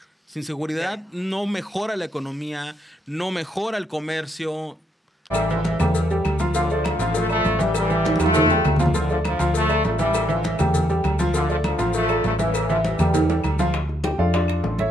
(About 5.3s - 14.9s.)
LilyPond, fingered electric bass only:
\new Staff \with { instrumentName = "Fingered electric bass" } { \clef bass \time 4/4 \key d \minor \tempo 4 = 200 a,,4. e,4. d,4~ | d,4. a,,4. a,,4~ | a,,4. e,4. d,4~ | d,4. d,4. a,,4~ |
a,,4. e,4. d,4~ | d,4. a,,4. a,,4~ | a,,4. e,4. d,4~ | d,4. f,4. a,,4 | }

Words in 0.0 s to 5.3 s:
Sin seguridad no mejora la economía, no mejora el comercio,